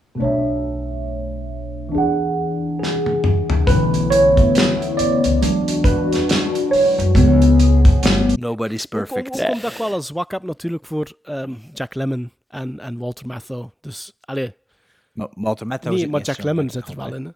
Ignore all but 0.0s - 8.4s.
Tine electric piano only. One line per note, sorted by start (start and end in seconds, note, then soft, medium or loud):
0.15 1.88 B2 medium
0.15 1.89 A3 medium
0.20 1.90 D4 medium
0.20 1.91 C#5 medium
0.24 1.92 E5 medium
1.89 3.62 E3 medium
1.89 3.63 D4 medium
1.95 2.78 G#4 medium
1.95 3.66 F#5 medium
2.79 3.70 G#4 medium
3.67 4.28 D3 medium
3.67 4.28 E3 medium
3.67 4.29 A3 medium
3.67 4.29 C#4 medium
3.67 4.12 B4 loud
4.10 5.00 C#5 loud
4.97 5.87 D5 medium
5.42 7.11 F#3 medium
5.42 7.12 G#3 soft
5.42 7.12 D4 medium
5.84 6.74 B4 loud
6.71 8.36 C#5 medium
7.16 7.98 F3 medium
7.16 7.99 G#3 soft
7.16 7.99 B3 medium
8.03 8.36 F3 soft
8.03 8.36 A3 soft
8.03 8.36 B3 medium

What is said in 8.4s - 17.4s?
Nobody's perfect. Ook, ook omdat ik wel een zwak heb natuurlijk voor ehm, Jack Lemmon en, en Walter Matthau. Dus, allee... Maar Walter Matthau Nee, zit maar niet Jack Lemmon zit er wel in.